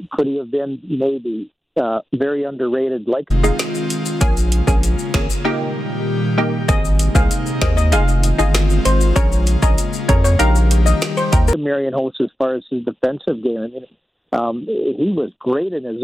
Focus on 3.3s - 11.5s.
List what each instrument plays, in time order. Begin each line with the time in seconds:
Already playing: sub bass F1, analog synth pad D#3 G#3 C4 F4
3.43 synth stab G#3 D#4 F4, maracas
3.59 finger snap, snare, closed hi-hat, maracas
3.75 maracas
3.90 closed hi-hat, maracas
4.05 maracas
4.21 sub bass A#1, analog synth pad C#3 A#3, synth stab A#3 C#4 G#4, kick, closed hi-hat, maracas
4.37 closed hi-hat, maracas
4.52 closed hi-hat
4.67 sub bass A#1, synth stab A#3 C#4 G#4, kick, maracas
4.83 closed hi-hat, maracas
4.99 maracas
5.14 sub bass G#1, synth stab A#3 C#4 G#4, finger snap, kick, snare, closed hi-hat
5.30 maracas
5.45 analog synth pad A#2 D#3 G3 G4, synth stab A#3 D#4 G4
6.38 synth stab A#3 D#4 G4
6.68 sub bass G#1, analog synth pad C3 G#3 A#3 D#4, synth stab A#3 C4 G#4, steel pan D#5, kick, closed hi-hat, maracas
6.85 maracas
6.99 closed hi-hat, maracas
7.15 sub bass C2, synth stab A#3 C4 G#4, steel pan F5, kick, maracas
7.31 closed hi-hat, maracas
7.46 maracas
7.61 sub bass D#2, synth stab A#3 C4 G#4, steel pan D#5, finger snap, kick, snare, closed hi-hat
7.77 steel pan D#5, maracas
7.92 sub bass F1, analog synth pad D#3 G#3 C4 F4, synth stab D#4 F4 G#4, steel pan F5, closed hi-hat, maracas
8.08 maracas
8.23 closed hi-hat, maracas
8.38 sub bass G1, synth stab D#4 F4 G#4, steel pan D#5, maracas
8.55 finger snap, snare, closed hi-hat, maracas
8.70 maracas
8.85 sub bass G#1, steel pan C5, closed hi-hat, maracas
9.01 maracas
9.16 sub bass A#1, analog synth pad C#3 A#3, synth stab C#4 G#4 A#4, steel pan C#5, kick, closed hi-hat, maracas
9.32 maracas
9.47 closed hi-hat, maracas
9.62 sub bass A#1, synth stab C#4 G#4 A#4, steel pan D#5, kick, maracas
9.78 closed hi-hat, maracas
9.93 maracas
10.08 sub bass F2, synth stab C#4 G#4 A#4, steel pan C#5, kick, closed hi-hat
10.24 steel pan C#5, maracas
10.39 sub bass A#1, analog synth pad D#3 G3 G4, synth stab D#4 G4 A#4, steel pan F5, closed hi-hat, maracas
10.56 maracas
10.71 closed hi-hat, maracas
10.86 steel pan D#5, maracas
11.02 finger snap, snare, closed hi-hat, maracas
11.17 steel pan C5, maracas
11.32 sub bass D#2, synth stab D#4 G4 A#4, kick, closed hi-hat, maracas
11.48 steel pan A#4, maracas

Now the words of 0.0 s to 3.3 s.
Could he have been maybe uh, very underrated, like